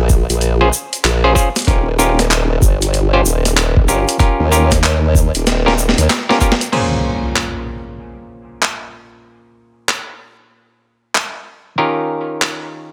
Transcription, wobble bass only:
Already playing: A#1
0.30 A#1
1.04 A#1
1.67 D#1
2.62 G1
3.25 D#1
3.88 G1
4.40 D#2
5.35 D#1
5.98 D#2

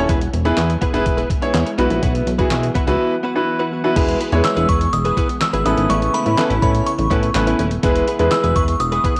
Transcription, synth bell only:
4.45 E6
4.69 C#6
4.93 D#6
5.41 E6
5.66 D#6
5.90 C#6
6.14 B5
6.62 B5
6.86 C#6
8.32 E6
8.56 C#6
8.80 D#6

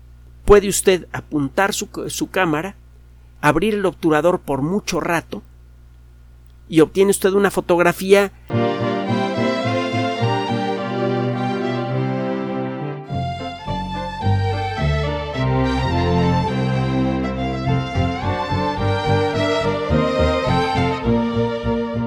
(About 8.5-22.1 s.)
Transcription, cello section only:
8.53 A#2
8.81 A#2
9.09 A#2
9.37 A#2
9.65 A2
9.93 A2
10.21 A#2
10.49 A#2
10.78 B2
11.94 C3
12.53 C3
12.81 D3
13.10 F2
13.68 F#2
14.24 G2
14.80 D2
15.36 C3
15.93 F2
16.50 C2
17.67 F2
17.96 F2
18.24 F#2
18.51 F#2
18.79 G2
19.07 G2
19.35 G2
19.63 G2
19.91 D#2
20.19 D#2
20.47 F2
20.76 F2
21.05 A#2
21.35 A#2
21.65 A#2
21.95 A#2

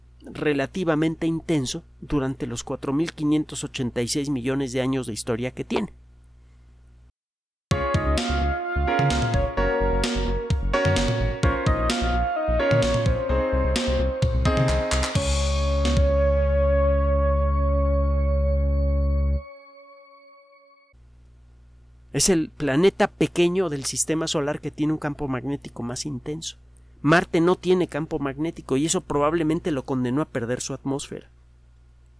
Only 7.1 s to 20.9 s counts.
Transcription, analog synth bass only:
7.71 C#2
7.94 C#2
8.06 C#2
8.29 C#2
8.41 C#2
8.76 C#2
8.99 C#3
9.11 C#2
9.34 F1
9.57 F#1
9.80 F#1
9.92 F#1
10.15 F#1
10.27 F#1
10.62 F#1
10.85 F#2
10.97 F#1
11.20 G#1
11.43 A#1
11.67 A#1
11.78 A#1
12.01 A#1
12.13 A#1
12.48 A#1
12.71 A#2
12.83 A#1
13.06 A#1
13.29 C2
13.53 C2
13.64 C2
13.87 C2
13.99 C2
14.34 C2
14.57 C3
14.69 C2
14.92 C2
15.15 C#2

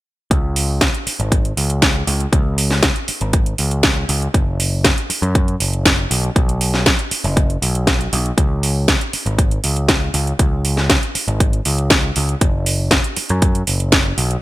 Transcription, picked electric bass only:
0.31 C#2
1.07 muted picked electric bass stroke
1.20 G#1
1.57 C#2
2.07 C#2
2.32 C#2
3.09 muted picked electric bass stroke
3.21 G#1
3.59 C#2
4.09 C#2
4.34 F#1
5.10 muted picked electric bass stroke
5.22 F#2
5.60 F#1
6.11 B1
6.36 B1
7.11 muted picked electric bass stroke
7.24 F#1
7.62 B1
8.13 B1
8.38 C#2
9.14 muted picked electric bass stroke
9.26 G#1
9.64 C#2
10.14 C#2
10.39 C#2
11.15 muted picked electric bass stroke
11.28 G#1
11.66 C#2
12.17 C#2
12.41 F#1
13.17 muted picked electric bass stroke
13.30 F#2
13.68 F#1
14.18 B1

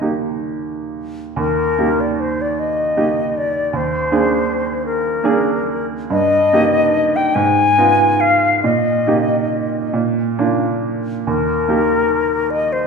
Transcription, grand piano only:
Already playing: D#2
0.01 A#3 D#4 G4
1.36 D#2
1.79 A#3 D#4 G4
2.97 A#3 D#4 G4
3.73 D#2
4.12 A#3 D4 G#4
5.24 A#3 D4 G#4
6.10 G2
6.53 A#3 D#4 G4
7.36 G#2
7.78 B3 D#4 F4
8.64 A#2
9.07 A#3 D#4 G4
9.93 A#2
10.39 A#3 D4 F4
11.27 D#2
11.68 A#3 D#4 G4

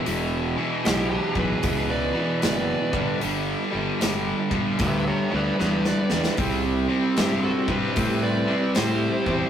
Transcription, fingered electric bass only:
0.08 E1
0.87 B1
1.35 B1
1.64 C#2
2.45 F#1
2.94 G1
3.25 G1
3.75 G1
4.03 G1
4.52 G1
4.80 D2
5.33 D2
5.61 E2
6.12 E2
6.38 C2
7.20 G2
7.69 G2
7.97 A2
8.78 A2
9.27 E2

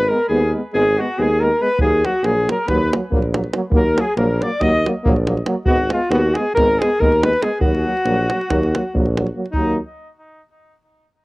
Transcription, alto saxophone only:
0.08 A#4
0.28 G#4
0.74 G#4
1.01 F#4
1.22 G#4
1.44 A#4
1.62 B4
1.81 G#4
2.05 F#4
2.26 G#4
2.51 A#4
2.69 B4
3.78 A#4
4.01 G#4
4.17 A#4
4.43 D5
4.63 D#5
5.65 F#4
5.92 F4
6.10 F#4
6.37 G#4
6.55 A#4
6.81 G#4
7.01 A#4
7.23 B4
7.42 G#4
7.61 F#4
9.52 D#4

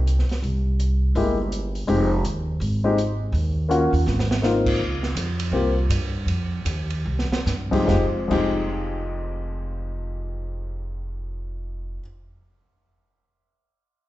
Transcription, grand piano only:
1.16 G#3 A#3 E4 G4
1.87 G#3 C4 D#4 G4
2.84 G#3 C4 D#4 G4
3.69 A#3 C#4 F4 F#4
4.42 A#3 C4 D#4 F4
5.53 A#3 C4 F4 G4
7.71 F2 G#3 C4 D#4 G4
7.85 F2 F3 G#3 D#4 G4
8.28 F2 F3 G#3 D#4 G4

